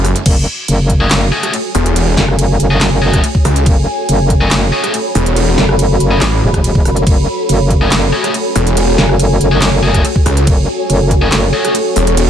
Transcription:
Already playing: detuned saw bass F#1, supersaw synth C#3 F#3 G#3 A3 C#4
0.05 cross-stick, open hi-hat
0.16 closed hi-hat
0.26 wobble bass F#1, ambient pad F#4, kick, closed hi-hat, crash
0.59 ambient pad A4
0.68 wobble bass F#1, closed hi-hat, crash
0.82 ambient pad C#5
0.90 ambient pad G#5, kick, closed hi-hat
1.01 distorted electric guitar A3 C#4 F#4 G#4
1.11 wobble bass F#1, snare, clap, closed hi-hat, crash
1.32 distorted electric guitar A3 C#4 F#4 G#4
1.43 cross-stick, closed hi-hat
1.54 closed hi-hat, crash
1.75 detuned saw bass E1, open hi-hat
1.86 closed hi-hat
1.96 closed hi-hat, crash
2.17 wobble bass F#1, snare
2.28 cross-stick
2.39 closed hi-hat, crash
2.60 wobble bass F#1, closed hi-hat
2.71 distorted electric guitar A3 C#4 F#4 G#4
2.81 snare, clap, closed hi-hat, crash
3.02 distorted electric guitar A3 C#4 F#4 G#4
3.13 kick, cross-stick, closed hi-hat
3.24 closed hi-hat, crash
3.35 kick
3.45 detuned saw bass C#2, cross-stick, open hi-hat
3.56 closed hi-hat
3.66 wobble bass F#1, kick, closed hi-hat, crash
4.09 wobble bass F#1, closed hi-hat, crash
4.30 ambient pad B5, kick, closed hi-hat
4.41 distorted electric guitar A3 C#4 F#4 G#4
4.51 wobble bass F#1, snare, clap, closed hi-hat, crash
4.72 distorted electric guitar A3 C#4 F#4 G#4
4.84 cross-stick, closed hi-hat
4.94 closed hi-hat, crash
5.15 detuned saw bass E1, open hi-hat
5.26 closed hi-hat
5.36 closed hi-hat, crash
5.58 wobble bass F#1, snare
5.69 cross-stick
5.79 closed hi-hat, crash
6.00 wobble bass F#1, closed hi-hat
6.11 distorted electric guitar A3 C#4 F#4 G#4
6.22 detuned saw bass A1, snare, clap, closed hi-hat, crash
6.43 wobble bass E1
6.54 kick, cross-stick, closed hi-hat
6.64 closed hi-hat, crash
6.75 kick
6.85 wobble bass F#1, cross-stick, open hi-hat
6.96 closed hi-hat
7.07 wobble bass F#1, kick, closed hi-hat, crash
7.49 wobble bass F#1, closed hi-hat, crash
7.71 ambient pad G#5, kick, closed hi-hat
7.81 distorted electric guitar A3 C#4 F#4 G#4
7.92 wobble bass F#1, snare, clap, closed hi-hat, crash
8.13 distorted electric guitar A3 C#4 F#4 G#4
8.24 cross-stick, closed hi-hat
8.34 closed hi-hat, crash
8.56 detuned saw bass E1, open hi-hat
8.67 closed hi-hat
8.77 closed hi-hat, crash
8.98 wobble bass F#1, snare
9.09 cross-stick
9.20 closed hi-hat, crash
9.41 wobble bass F#1, closed hi-hat
9.52 distorted electric guitar A3 C#4 F#4 G#4
9.62 snare, clap, closed hi-hat, crash
9.83 distorted electric guitar A3 C#4 F#4 G#4
9.94 kick, cross-stick, closed hi-hat
10.05 closed hi-hat, crash
10.16 kick
10.26 detuned saw bass C#2, cross-stick, open hi-hat
10.37 closed hi-hat
10.47 wobble bass F#1, kick, closed hi-hat, crash
10.90 wobble bass F#1, closed hi-hat, crash
11.11 ambient pad C#6, kick, closed hi-hat
11.22 distorted electric guitar A3 C#4 F#4 G#4
11.32 wobble bass F#1, snare, clap, closed hi-hat, crash
11.53 distorted electric guitar A3 C#4 F#4 G#4
11.65 cross-stick, closed hi-hat
11.75 closed hi-hat, crash
11.96 detuned saw bass E1, open hi-hat
12.07 closed hi-hat
12.17 closed hi-hat, crash

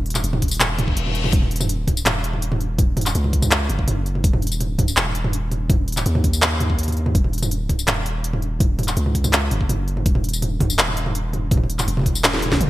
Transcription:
Already playing: 808-style bass D#1
0.06 closed hi-hat
0.10 closed hi-hat
0.15 clap, mid tom, tambourine
0.24 808-style bass D#1, closed hi-hat
0.33 mid tom
0.42 kick, closed hi-hat
0.48 closed hi-hat, tambourine
0.54 closed hi-hat
0.60 clap, closed hi-hat, mid tom, reverse cymbal
0.79 closed hi-hat, mid tom
0.88 kick
0.97 808-style bass D#1, closed hi-hat
1.06 mid tom
1.15 closed hi-hat
1.24 mid tom
1.33 808-style bass D#1, kick, closed hi-hat
1.42 mid tom
1.51 closed hi-hat
1.56 closed hi-hat
1.61 mid tom, tambourine
1.69 closed hi-hat
1.88 kick, closed hi-hat, mid tom
1.97 tambourine
2.06 808-style bass D#1, clap, closed hi-hat, mid tom
2.24 closed hi-hat
2.33 mid tom
2.42 closed hi-hat
2.52 mid tom
2.61 closed hi-hat
2.79 kick, closed hi-hat, mid tom
2.97 closed hi-hat, mid tom
3.01 closed hi-hat
3.06 clap, tambourine
3.15 808-style bass C#2, closed hi-hat
3.24 mid tom
3.33 kick, closed hi-hat
3.42 mid tom, tambourine
3.51 clap, closed hi-hat
3.69 808-style bass F#1, closed hi-hat, mid tom
3.79 kick
3.88 closed hi-hat, mid tom
4.06 closed hi-hat
4.15 mid tom
4.24 808-style bass D#1, kick, closed hi-hat
4.33 mid tom
4.42 closed hi-hat
4.47 closed hi-hat
4.52 tambourine
4.61 closed hi-hat, mid tom
4.79 kick, closed hi-hat, mid tom
4.88 tambourine
4.97 808-style bass D#1, clap, closed hi-hat
5.06 mid tom
5.15 closed hi-hat
5.24 mid tom
5.33 closed hi-hat
5.51 closed hi-hat, mid tom
5.70 kick, closed hi-hat, mid tom
5.88 closed hi-hat
5.92 closed hi-hat
5.97 clap, mid tom, tambourine
6.06 808-style bass D#2, closed hi-hat
6.15 mid tom
6.24 kick, closed hi-hat
6.33 tambourine
6.42 clap, closed hi-hat, mid tom
6.60 closed hi-hat, mid tom
6.70 kick
6.79 closed hi-hat
6.83 closed hi-hat
6.88 closed hi-hat, mid tom
6.92 closed hi-hat
6.97 closed hi-hat
7.06 mid tom
7.15 808-style bass D#1, kick, closed hi-hat
7.24 mid tom
7.33 closed hi-hat
7.38 closed hi-hat
7.43 mid tom, tambourine
7.51 closed hi-hat
7.69 kick, closed hi-hat, mid tom
7.79 tambourine
7.88 808-style bass D#1, clap, closed hi-hat, mid tom
8.06 closed hi-hat
8.24 closed hi-hat
8.33 mid tom
8.42 closed hi-hat
8.60 kick, closed hi-hat, mid tom
8.79 closed hi-hat, mid tom
8.83 closed hi-hat
8.88 clap, tambourine
8.97 808-style bass C#2, closed hi-hat
9.06 mid tom
9.15 kick, closed hi-hat
9.24 mid tom, tambourine
9.33 clap, closed hi-hat
9.51 808-style bass F#1, closed hi-hat, mid tom
9.61 kick
9.69 closed hi-hat, mid tom
9.88 closed hi-hat
9.97 mid tom
10.06 808-style bass D#1, kick, closed hi-hat
10.15 mid tom
10.24 closed hi-hat
10.29 closed hi-hat
10.33 tambourine
10.42 closed hi-hat, mid tom
10.56 808-style bass D1
10.60 kick, closed hi-hat, mid tom
10.70 tambourine
10.79 808-style bass D#1, clap, closed hi-hat
10.88 mid tom
10.97 closed hi-hat
11.06 mid tom
11.15 closed hi-hat
11.33 closed hi-hat, mid tom
11.51 kick, closed hi-hat, mid tom
11.57 mid tom
11.64 mid tom
11.70 closed hi-hat
11.79 clap, mid tom, tambourine
11.88 808-style bass D#1, closed hi-hat
11.97 mid tom
11.99 mid tom
12.02 mid tom
12.04 kick, closed hi-hat, mid tom
12.06 mid tom
12.08 mid tom
12.11 mid tom
12.13 mid tom, tambourine
12.24 snare, clap, closed hi-hat, mid tom
12.33 snare
12.36 snare
12.38 snare
12.40 snare
12.42 snare, closed hi-hat, mid tom
12.45 snare, mid tom
12.47 snare, mid tom
12.49 kick, snare
12.52 snare, mid tom
12.55 mid tom
12.58 808-style bass D#1, closed hi-hat, mid tom
12.61 mid tom

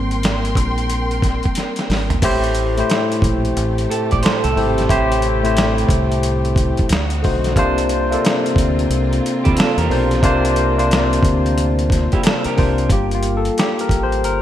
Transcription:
Already playing: fingered electric bass G#1, tine electric piano G3 A#3 C4, string section A#4 G5 C6
0.11 closed hi-hat
0.23 snare, closed hi-hat
0.45 closed hi-hat
0.55 fingered electric bass A#1, kick, closed hi-hat
0.78 closed hi-hat
0.90 closed hi-hat
1.11 closed hi-hat
1.22 kick, snare, closed hi-hat
1.43 kick, closed hi-hat
1.55 snare, closed hi-hat
1.76 snare, closed hi-hat
1.90 fingered electric bass G#1, snare, open hi-hat
2.10 closed hi-hat, floor tom
2.22 fingered electric bass A1, tine electric piano A2 A3 E4 G4 C5, string section C3 A3 G4, kick, closed hi-hat, crash
2.44 closed hi-hat
2.55 closed hi-hat
2.77 tine electric piano A2 A3 E4 G4 C5, closed hi-hat
2.90 snare, closed hi-hat
3.12 closed hi-hat
3.22 fingered electric bass A#1, kick, closed hi-hat
3.45 closed hi-hat
3.57 fingered electric bass A1, closed hi-hat
3.78 closed hi-hat
3.90 clean electric guitar A4, closed hi-hat
4.11 fingered electric bass A#1, clean electric guitar D5, kick, closed hi-hat
4.23 clean electric guitar A4 C5, snare, closed hi-hat
4.44 fingered electric bass C2, clean electric guitar A4, closed hi-hat
4.55 fingered electric bass G#1, tine electric piano C3 A3 E4 G4 C5, open hi-hat
4.78 snare, closed hi-hat
4.88 fingered electric bass A1, tine electric piano A2 A3 E4 G4 C5, kick, closed hi-hat
5.12 closed hi-hat
5.22 closed hi-hat
5.43 tine electric piano A2 A3 E4 G4 C5, closed hi-hat
5.57 snare, closed hi-hat
5.78 closed hi-hat
5.89 fingered electric bass C2, kick, closed hi-hat
6.12 closed hi-hat
6.23 closed hi-hat
6.45 closed hi-hat
6.56 kick, closed hi-hat
6.77 kick, closed hi-hat
6.89 fingered electric bass D2, string section C4 D#4 F#4, snare, closed hi-hat
7.10 closed hi-hat
7.22 fingered electric bass B1, tine electric piano D3 A3 D#4 F#4 C5, kick, open hi-hat
7.44 snare, closed hi-hat
7.56 fingered electric bass C2, tine electric piano C3 A#3 D4 F4 C5, string section A#3 C4 F4, kick, closed hi-hat
7.78 closed hi-hat
7.89 closed hi-hat
8.10 tine electric piano C3 A#3 D4 F4 A4, closed hi-hat
8.25 snare, closed hi-hat
8.46 closed hi-hat
8.56 fingered electric bass D2, kick, closed hi-hat
8.79 closed hi-hat
8.90 fingered electric bass C2, closed hi-hat
9.13 closed hi-hat
9.26 closed hi-hat
9.44 fingered electric bass D2, clean electric guitar E4 G4, kick, closed hi-hat
9.57 clean electric guitar F4 A4, snare, closed hi-hat
9.78 fingered electric bass E2, clean electric guitar G4 A#4, closed hi-hat
9.89 fingered electric bass B1, tine electric piano A#3 C4 D4 F4 C5, open hi-hat
10.11 snare, closed hi-hat
10.22 fingered electric bass C2, tine electric piano C3 A#3 D4 F4 C5, kick, closed hi-hat
10.45 closed hi-hat
10.56 closed hi-hat
10.77 tine electric piano C3 A#3 D4 F4 C5, closed hi-hat
10.91 snare, closed hi-hat
11.13 closed hi-hat
11.23 fingered electric bass D2, kick, closed hi-hat
11.46 closed hi-hat
11.58 closed hi-hat
11.79 closed hi-hat
11.90 kick, snare, closed hi-hat
12.12 clean electric guitar E4 G4, kick, closed hi-hat
12.23 clean electric guitar F4 A4, snare, closed hi-hat
12.44 clean electric guitar G4 A#4, muted fingered electric bass stroke, closed hi-hat
12.56 fingered electric bass C2, tine electric piano C3 A#3 D4 F4 C5, kick, open hi-hat
12.78 closed hi-hat
12.90 fingered electric bass G1, tine electric piano G3 A#3 F4 G4, kick, closed hi-hat
13.11 tine electric piano F4, closed hi-hat
13.23 closed hi-hat
13.37 tine electric piano A4
13.45 closed hi-hat
13.58 tine electric piano G4, snare, closed hi-hat
13.79 tine electric piano A#4, closed hi-hat
13.89 fingered electric bass A1, kick, closed hi-hat
14.03 tine electric piano C5
14.12 closed hi-hat
14.24 fingered electric bass G1, tine electric piano A#4, closed hi-hat

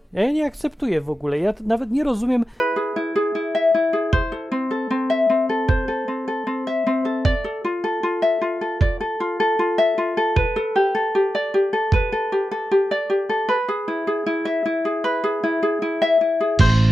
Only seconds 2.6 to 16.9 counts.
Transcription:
Already playing: ukulele E4 G#4 B4 E5
2.76 ukulele G#4
2.96 ukulele E4
3.16 ukulele G#4
3.35 ukulele E4
3.55 ukulele E5
3.75 ukulele E4
3.93 ukulele G#4
4.13 ukulele C5, kick
4.32 ukulele A4
4.52 ukulele C4
4.71 ukulele A4
4.91 ukulele C4
5.10 ukulele E5
5.30 ukulele C4
5.49 ukulele A4
5.68 ukulele C5, kick
5.88 ukulele A4
6.08 ukulele C4
6.28 ukulele A4
6.47 ukulele C4
6.67 ukulele E5
6.87 ukulele C4
7.05 ukulele A4
7.25 ukulele D5, kick
7.44 ukulele A4
7.65 ukulele F4
7.84 ukulele A4
8.03 ukulele F4
8.22 ukulele E5
8.41 ukulele F4
8.61 ukulele A4
8.81 ukulele D5, kick
9.01 ukulele A4
9.20 ukulele F4
9.40 ukulele A4
9.59 ukulele F4
9.78 ukulele E5
9.98 ukulele F4
10.17 ukulele A4
10.36 ukulele B4, kick
10.56 ukulele A4
10.76 ukulele G4
10.95 ukulele A4
11.15 ukulele G4
11.35 ukulele D5
11.54 ukulele G4
11.73 ukulele A4
11.92 ukulele B4, kick
12.12 ukulele A4
12.32 ukulele G4
12.51 ukulele A4
12.71 ukulele G4
12.91 ukulele D5
13.10 ukulele G4
13.29 ukulele A4
13.49 ukulele B4
13.69 ukulele G#4
13.88 ukulele E4
14.07 ukulele G#4
14.26 ukulele E4
14.45 ukulele E5
14.66 ukulele E4
14.85 ukulele G#4
15.04 ukulele B4
15.24 ukulele G#4
15.44 ukulele E4
15.63 ukulele G#4
15.82 ukulele E4
16.02 ukulele E5
16.21 ukulele E4
16.41 ukulele G#4
16.59 fingered electric bass A1, ukulele C5, kick, crash

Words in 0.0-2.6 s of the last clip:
Ja nie akceptuję w ogóle. Ja nawet nie rozumiem,